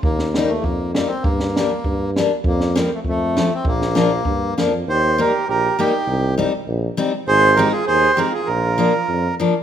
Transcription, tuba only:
\new Staff \with { instrumentName = "Tuba" } { \clef bass \time 2/4 \key bes \major \tempo 4 = 100 ees,4 f,4 | g,4 g,4 | f,4 f,4 | bes,,4 g,8 f,8 |
\key ees \major ees,4 bes,,8 r8 | c,4 bes,,8 r8 | aes,,4 ees,8 r8 | bes,,4 f,8 r8 | }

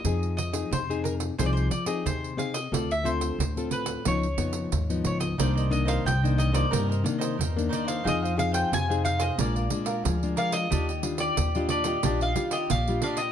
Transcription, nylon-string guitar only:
\new Staff \with { instrumentName = "Nylon-string guitar" } { \time 4/4 \key ees \major \tempo 4 = 90 << { <c' ees' aes'>8 r16 <c' ees' aes'>8 <c' ees' aes'>8. <c' ees' aes'>8 r16 <c' ees' aes'>8. <c' ees' aes'>16 r16 | <c' f' a'>16 r16 <c' f' a'>8 r16 <c' f' a'>8. <f ces' ees'>16 r16 <f ces' ees'>8 r16 <f ces' ees'>8. | <ees bes d'>8 <ees bes d'>8 r16 <ees bes d'>8 <ees bes d'>16 <ees bes d'>16 r16 <ees bes d'>8 r16 <ees bes d'>8. | <c' ees' aes'>8 <c' ees' aes'>8 r16 <c' ees' aes'>8. <aes d' f'>8 <aes d' f'>8. <aes d' f'>8. |
<g d' f'>16 r16 <g d' f'>8. <g d' f'>8 <g d' f'>16 <g d' f'>8 <g d' f'>8 r16 <g d' f'>8. | } \\ { f4 c4 f4 c4 | d4 a,4 des4 aes,4 | c4 g,4 c4 g,4 | f4 c4 bes,4 f4 |
ees4 bes,4 ees4 bes,4 | } >> }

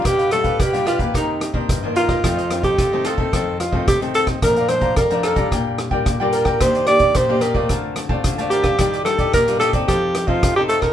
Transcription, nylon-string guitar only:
\new Staff \with { instrumentName = "Nylon-string guitar" } { \time 4/4 \key bes \major \tempo 4 = 110 << { <g d' f'>8 <g d' f'>8 r16 <g d' f'>8 <ees bes>4 <ees bes d'>8 <ees bes d'>8. | <ees a c'>16 r16 <ees a c'>8. <ees a c'>8 <ees a c'>16 <ees a c'>8 r16 <ees a c'>8 <ees a c'>8. | <f a d'>8 <f a d'>8 r16 <f a d'>8 <g d' f'>4 <g d' f'>8 <g d' f'>8. | <bes d' g'>8 <bes d' g'>8. <bes d' g'>8 <a c' f'>4 <a c' f'>8 <a c' f'>8. |
<g d' f'>16 r16 <g d' f'>8. <g d' f'>8 <c' ees' a'>4 <c' ees' a'>8 <c' ees' a'>8. | } \\ { b,4 b,4 c4 g,4 | f,4 c4 f,4 c4 | bes,4 f,4 bes,4 bes,4 | ees4 bes,4 d4 d4 |
ees4 bes,4 f4 c4 | } >> }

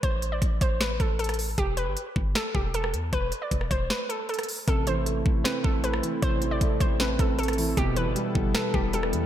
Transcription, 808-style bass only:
\new Staff \with { instrumentName = "808-style bass" } { \clef bass \time 4/4 \key a \minor \tempo 4 = 155 a,,4 a,,8 a,,4 a,,4. | e,,8. g,,16 r8 g,,8 r8 e,,4 e,8 | e,,8 r8 e,,8 e,,8 r2 | a,,4. a,,8 r8 a,,4 r8 |
a,,4 a,,8 a,,4 a,,4. | e,,8. g,,16 r8 g,,8 r8 e,,4 e,8 | }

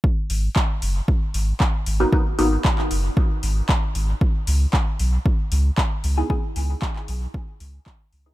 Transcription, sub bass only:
\new Staff \with { instrumentName = "Sub bass" } { \clef bass \time 4/4 \key gis \minor \tempo 4 = 115 r8 gis,,8 r8 fis,,8 r8 gis,,8 r8 gis,,8 | r8 gis,,8 r8 fis,,8 r8 gis,,8 r8 gis,,8 | r8 cis,8 r8 b,,8 r8 cis,8 r8 cis,8 | r8 cis,8 r8 b,,8 r8 cis,8 r8 cis,8 | }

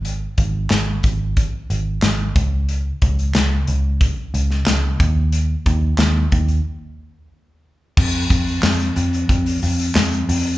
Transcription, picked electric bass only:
\new Staff \with { instrumentName = "Picked electric bass" } { \clef bass \time 4/4 \key f \minor \tempo 4 = 91 aes,,8 aes,,8 aes,,8 aes,,8. r16 aes,,8 aes,,8 des,8~ | des,8 des,8 des,8 des,8. r16 des,8 des,8 ees,8~ | ees,8 ees,8 ees,8 ees,8 r2 | f,8 f,8 f,8 f,8 f,8 f,8 f,8 f,8 | }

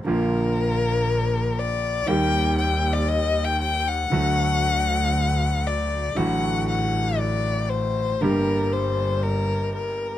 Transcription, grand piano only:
\new Staff \with { instrumentName = "Grand piano" } { \clef bass \time 4/4 \key d \phrygian \tempo 4 = 118 <bes,, bes, d f bes f'>1 | <ees, ees g bes g'>1 | <d, d fis a fis'>1 | <a,, a, d fis a fis'>1 |
<g,, g, d g bes g'>1 | }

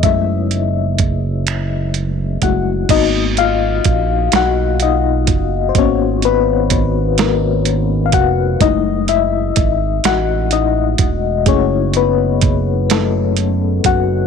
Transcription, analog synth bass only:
\new Staff \with { instrumentName = "Analog synth bass" } { \clef bass \time 6/8 \key aes \mixolydian \tempo 4. = 42 ges,,2~ ges,,8 ges,,8 | aes,,4 bes,,8 ces,4 ges,,8 | aes,,2~ aes,,8 f,,8 | ges,,4 aes,,8 a,,4 fes,,8 |
ges,,2~ ges,,8 ges,,8 | }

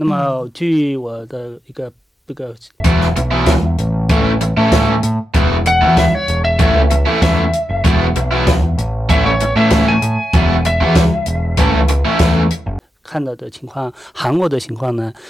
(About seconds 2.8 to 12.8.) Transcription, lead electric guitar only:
\new Staff \with { instrumentName = "Lead electric guitar" } { \time 4/4 \key a \lydian \tempo 4 = 96 r1 | r8 fis''8 e''16 cis''8 e''4~ e''16 e''4 | r2 e''16 cis''8 e''8 gis''8.~ | gis''8 e''2 r4. | }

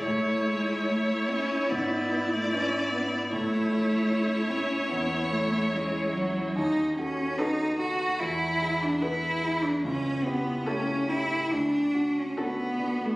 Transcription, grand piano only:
\new Staff \with { instrumentName = "Grand piano" } { \time 4/4 \key a \major \tempo 4 = 73 a,8 <e' cis''>8 <a e' cis''>8 <e' cis''>8 gis,8 <e' b'>8 <d' e' b'>8 <e' b'>8 | a,8 <e' cis''>8 <cis' e' cis''>8 <e' cis''>8 e,8 <e' cis''>8 <cis' e' cis''>8 <e' cis''>8 | dis,8 <fis' a'>8 <b fis' a'>8 <fis' a'>8 e,8 <e' gis'>8 <b e' gis'>8 <e' gis'>8 | cis,8 <e' g'>8 <a e' g'>8 <e' g'>8 d,8 <d' fis'>8 <a d' fis'>8 <d' fis'>8 | }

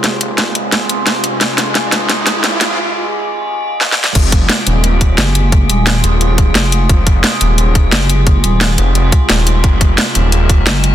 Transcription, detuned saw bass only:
\new Staff \with { instrumentName = "Detuned saw bass" } { \clef bass \time 4/4 \key f \phrygian \tempo 4 = 175 ges,,8 ees,,4 ees,,4. f,,4 | f,,4 r8 ees,,4. ges,,4 | r1 | f,,4 r8 ees,,4. r4 |
r4. ees,,4. r4 | f,,4 r8 ees,,4. r4 | r4. f,,4 r8 ees,,4 | f,,4 r8 ees,,4. r4 | }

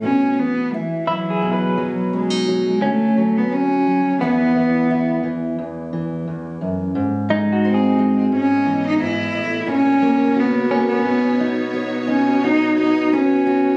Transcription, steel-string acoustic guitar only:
\new Staff \with { instrumentName = "Steel-string acoustic guitar" } { \clef bass \time 4/4 \key e \major \tempo 4 = 87 << { r4 e'4 r4 cis'16 dis'8. | r4 fis'4 <e b e' gis'>4 e'4 | r2. bis'4 | r2. fis'4 |
r4 b'4 fis'8 b'8 b'8 fis'8 | } \\ { b,8 e4 e8 b,8 fis4 fis8 | d8 fis4 fis8 e,8 e4 e8 | e,8 e8 e,8 fis,8 gis,8 gis4 gis8 | gis,8 e8 gis,8 a,8 ais,8 ais4 ais8 |
b,8 dis'4 dis'2~ dis'8 | } >> }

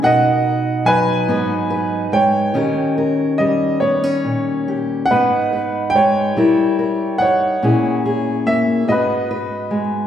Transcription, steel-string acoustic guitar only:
\new Staff \with { instrumentName = "Steel-string acoustic guitar" } { \time 6/8 \key gis \minor \tempo 4. = 48 << { <dis' fis' ais'>4. <b dis' b'>8 b'4 | <cis' g' ais'>8 ais'4 b16 cis'8. g'8 | <b dis' b'>8 b'4 <e' ais'>8 ais'4 | <cis' e' gis'>8 gis'4 <b fis' b'>8 b'4 | } \\ { b,4 fis8 gis,4 gis8 | dis4 g4 ais,4 | gis,4 gis8 g4 dis'8 | ais,4 ais8 gis,4 gis8 | } >> }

